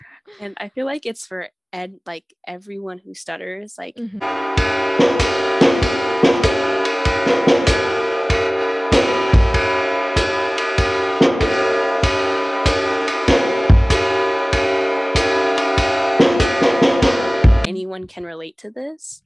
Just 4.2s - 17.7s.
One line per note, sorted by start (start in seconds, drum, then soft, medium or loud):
4.57 kick soft
4.57 ride medium
4.99 snare soft
5.19 kick soft
5.19 hi-hat pedal soft
5.19 ride medium
5.61 snare medium
5.61 ride soft
5.82 kick soft
5.82 ride medium
6.23 snare medium
6.43 kick soft
6.43 hi-hat pedal medium
6.43 ride medium
6.85 ride soft
7.05 kick soft
7.05 ride medium
7.26 snare soft
7.47 snare soft
7.67 kick soft
7.67 hi-hat pedal medium
7.67 ride medium
8.30 kick soft
8.30 ride medium
8.92 kick soft
8.92 snare soft
8.92 hi-hat pedal medium
8.92 ride medium
9.33 kick soft
9.33 ride soft
9.54 kick soft
9.54 ride medium
10.16 kick soft
10.16 hi-hat pedal soft
10.16 ride medium
10.58 ride soft
10.78 kick soft
10.78 ride medium
11.21 snare medium
11.41 kick soft
11.41 hi-hat pedal medium
11.41 ride medium
12.03 kick soft
12.03 ride medium
12.66 kick soft
12.66 hi-hat pedal medium
12.66 ride medium
13.08 ride soft
13.28 kick soft
13.28 snare soft
13.28 ride medium
13.70 kick medium
13.90 kick soft
13.90 hi-hat pedal medium
13.90 ride medium
14.53 kick soft
14.53 ride medium
15.15 kick soft
15.15 hi-hat pedal medium
15.15 ride medium
15.58 ride soft
15.77 kick soft
15.77 ride medium
16.19 snare medium
16.40 kick soft
16.40 hi-hat pedal medium
16.40 ride medium
16.61 snare soft
16.81 snare soft
17.02 kick soft
17.02 snare soft
17.02 ride medium
17.44 kick medium